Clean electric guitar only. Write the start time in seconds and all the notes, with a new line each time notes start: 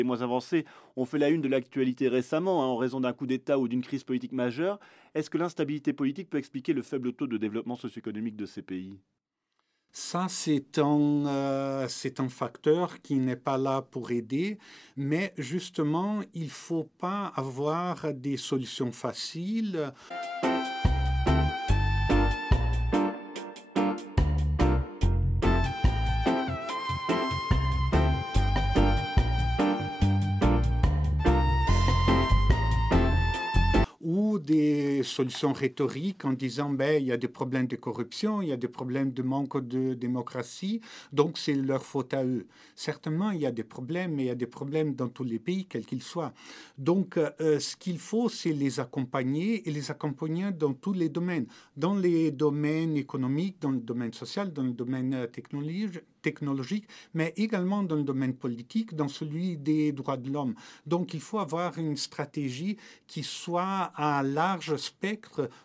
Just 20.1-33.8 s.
20.43 F3 C4 E4 A4
21.26 F3 C4 E4 A4
22.09 G3 D4 F4 A#4
22.93 G3 D4 F4 A#4
23.14 muted clean electric guitar stroke
23.76 G3 D4 F4 A#4
24.59 G3 D4 F4 A#4
25.42 F3 C4 E4 A4
26.26 F3 C4 E4 A4
26.47 muted clean electric guitar stroke
27.09 F3 C4 E4 A4
27.92 F3 C4 E4 A4
28.75 G3 D4 F4 A#4
29.59 G3 D4 F4 A#4
29.80 muted clean electric guitar stroke
30.41 G3 D4 F4 A#4
31.25 G3 D4 F4 A#4
32.08 F3 C4 E4 A4
32.91 F3 C4 E4 A4
33.12 muted clean electric guitar stroke
33.74 F3 C4 E4 A4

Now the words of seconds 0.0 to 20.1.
moins avancés ont fait la une de l'actualité récemment hein, en raison d'un coup d'État ou d'une crise politique majeure. Est-ce que l'instabilité politique peut expliquer le faible taux de développement socio-économique de ces pays? Ça, c'est un, euh, un facteur qui n'est pas là pour aider, mais justement, il ne faut pas avoir des solutions faciles